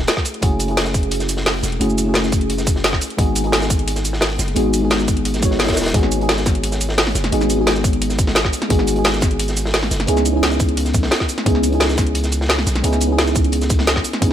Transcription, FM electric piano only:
Already playing: A3 C#4 E4 F#4 G#4
0.41 A3 C#4 E4 F#4 G#4
0.66 A3 C#4 E4 F#4
0.71 G#4
1.79 A3 C#4 E4 F#4 G#4
2.04 A3 C#4 E4 F#4
2.09 G#4
3.17 G#3 B3 D#4 F#4 G#4
3.42 G#3 B3 D#4 F#4
3.47 G#4
4.55 G#3 B3 D#4 F#4 G#4
4.79 G#3 B3 D#4
4.83 F#4 G#4
5.40 G#3 B3 D#4
5.44 F#4 C#5
5.93 G#3 B3 D#4 F#4 G#4
6.17 G#3 B3 D#4
6.21 F#4 G#4
7.31 G#3 B3 D#4 F#4 G#4
7.56 G#3 B3 D#4 F#4
7.61 G#4
8.69 G#3 B3 D#4 F#4 G#4
8.94 G#3 B3 D#4 F#4
8.99 G#4
10.07 B3 C#4 D#4 E4 G#4
10.32 B3 C#4 D#4 E4
10.37 G#4
11.45 B3 C#4 D#4 E4 G#4
11.70 B3 C#4 D#4 E4
11.75 G#4
12.82 B3 C#4 D#4 E4 G#4
13.07 B3 C#4 D#4 E4
13.12 G#4
14.21 B3 C#4 D#4 E4 G#4

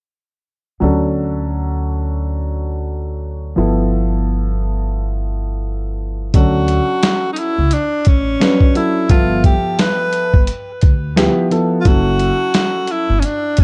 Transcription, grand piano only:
0.80 F#3 C#4 D4 A4
3.56 F3 B3 E4 A4
6.34 F#3 C#4 D4 A4
8.40 F#3 C#4 D4 B4
8.74 F#3 C#4 D4 A4
9.09 F3 B3 A4 E5
11.16 F3 B3 E4 G4
11.50 F3 B3 E4 A4
11.85 F#3 C#4 E4 A4

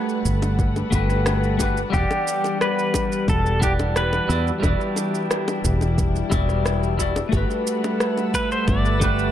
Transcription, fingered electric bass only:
0.25 G1
0.92 G1
1.93 E1
3.28 E1
4.29 E2
4.63 E1
5.64 E1
6.32 E1
7.33 G1
8.68 G1

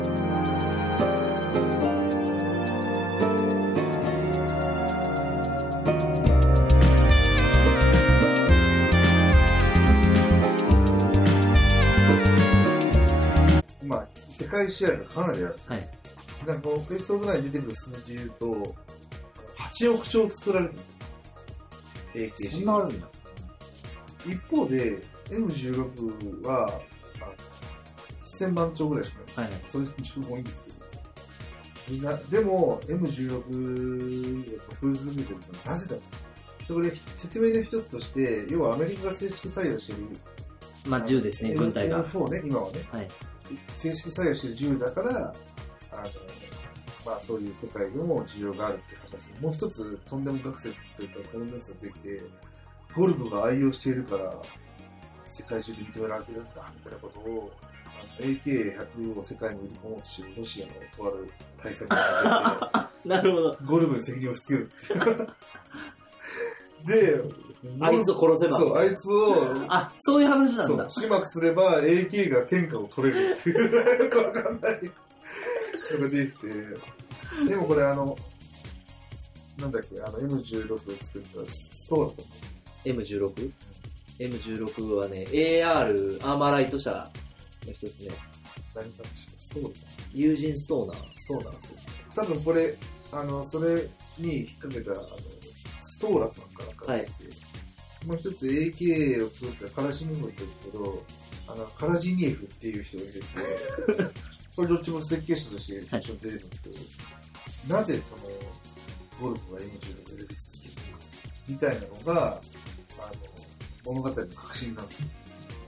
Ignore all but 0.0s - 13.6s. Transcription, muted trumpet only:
7.10 D5
7.38 C5
7.76 A#4
7.94 A#4
8.49 C5
8.93 D5
9.33 C5
9.61 G4
11.55 D5
11.82 C5
12.20 A#4
12.39 C#5

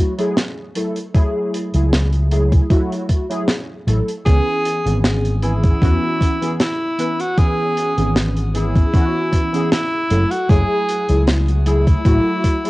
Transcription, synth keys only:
Already playing: F#3 A3 E4 F#4
0.18 F#3 A3 E4 G#4
0.75 F#3 A3 E4 A4
1.14 F#3 A3 E4 G#4
1.74 F#3 A3 E4 G#4
2.31 F#3 A3 E4 G#4
2.70 F#3 A3 E4 F#4
3.29 F#3 A3 E4 G#4
3.87 F#3 A3 E4 A4
4.26 E3 B3 C#4 G#4
4.85 E3 B3 C#4 G#4
5.42 E3 B3 C#4 G#4
5.81 E3 B3 C#4 F#4
6.41 E3 B3 C#4 G#4
6.98 E3 B3 C#4 B4
7.37 E3 B3 C#4 G#4
7.97 E3 B3 C#4 G#4
8.54 E3 B3 C#4 G#4
8.93 E3 B3 C#4 F#4
9.53 E3 B3 C#4 G#4
10.10 F#3 A3 E4 A4
10.49 F#3 A3 E4 G#4
11.08 F#3 A3 E4 G#4
11.65 F#3 A3 E4 G#4
12.04 F#3 A3 E4 F#4
12.64 F#3 A3 E4 G#4

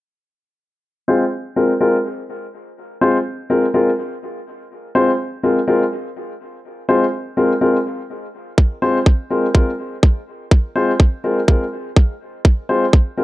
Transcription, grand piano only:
1.08 G#3 C4 F4 C5
1.56 G#3 C4 F4 A#4
1.81 G#3 C4 F4 A#4
3.01 G#3 C4 F4 C5
3.50 G#3 C4 F4 A#4
3.74 G#3 C4 F4 A#4
4.95 G#3 C4 F4 C5
5.43 G#3 C4 F4 A#4
5.68 G#3 C4 F4 A#4
6.89 G#3 C4 F4 C5
7.37 G#3 C4 F4 A#4
7.61 G#3 C4 F4 A#4
8.82 G#3 C4 F4 C5
9.30 G#3 C4 F4 A#4
9.55 G#3 C4 F4 A#4
10.76 G#3 C4 F4 C5
11.24 G#3 C4 F4 A#4
11.48 G#3 C4 F4 A#4
12.69 G#3 C4 F4 C5
13.17 G#3 C4 F4 A#4

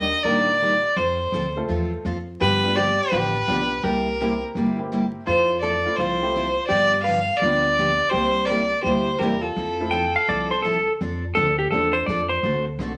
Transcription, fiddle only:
Already playing: D#5
0.23 D5
0.96 C5
2.41 B4
2.76 D5
3.11 B4
3.83 A#4
5.26 C5
5.61 D5
5.97 C5
6.67 D5
7.03 F5
7.37 D5
8.10 C5
8.45 D5
8.83 C5
9.19 A#4
9.42 A4

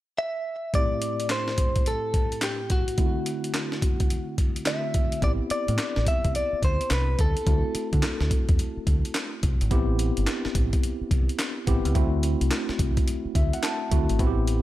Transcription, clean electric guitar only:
0.18 E5
0.75 D5
1.31 C5
1.88 A4
2.43 G4
2.72 F#4
4.67 E5
5.24 D5
5.51 D5
6.08 E5
6.36 D5
6.65 C5
6.92 B4
7.21 A4

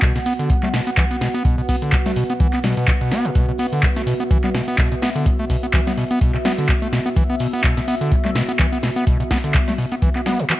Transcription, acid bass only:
0.02 B2
0.16 B2
0.26 B3
0.39 D3
0.50 A2
0.63 A3
0.74 B2
0.87 B3
0.98 E3
1.11 B3
1.21 B2
1.34 B3
1.45 B2
1.58 B2
1.69 B3
1.82 D3
1.93 A2
2.06 A3
2.17 B2
2.30 B3
2.40 E3
2.54 B3
2.64 B2
2.77 B2
2.88 B2
3.01 B2
3.11 B3
3.25 B2
3.35 B2
3.49 B2
3.59 B3
3.73 D3
3.83 A2
3.96 A3
4.07 B2
4.20 B3
4.31 E3
4.44 B3
4.54 B2
4.68 B3
4.78 B2
4.92 B2
5.02 B3
5.16 D3
5.26 A2
5.39 A3
5.50 B2
5.63 B3
5.74 E3
5.87 B3
5.97 B2
6.11 B3
6.21 B2
6.34 B2
6.45 B3
6.58 D3
6.69 A2
6.82 A3
6.93 B2
7.06 B3
7.16 E3
7.30 B3
7.40 B2
7.53 B3
7.64 B2
7.77 B2
7.88 B3
8.01 D3
8.11 A2
8.25 A3
8.35 B2
8.49 B3
8.59 E3
8.72 B3
8.83 B2
8.96 B3
9.07 B2
9.20 B2
9.31 B3
9.44 D3
9.55 A2
9.68 A3
9.79 B2
9.92 B3
10.02 E3
10.16 B3
10.26 B3
10.39 B2
10.50 E3

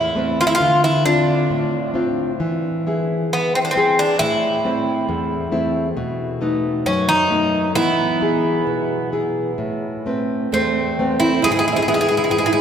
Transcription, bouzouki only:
Already playing: E4
0.41 F4
0.47 E4
0.55 F4
0.84 E4
1.06 D4
3.33 B3
3.55 C4
3.65 D4
3.71 C4
3.99 D4
4.19 E4
6.86 C#4
7.09 D#4
7.75 E4
10.54 C4
11.20 E4
11.44 G#4
11.52 G#4
11.59 G#4
11.68 G#4
11.76 G#4
11.82 G#4
11.88 G#4
11.94 G#4
12.01 G#4
12.09 G#4
12.17 G#4
12.24 G#4
12.31 G#4
12.38 G#4
12.46 G#4
12.53 G#4

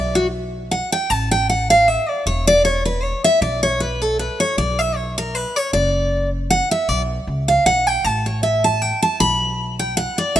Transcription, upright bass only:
Already playing: B1
1.10 A1
2.26 E1
3.41 B1
4.58 B1
5.73 F#1
6.89 B1
7.27 C#2
7.66 B1
8.04 A1
9.20 B1
10.36 A1

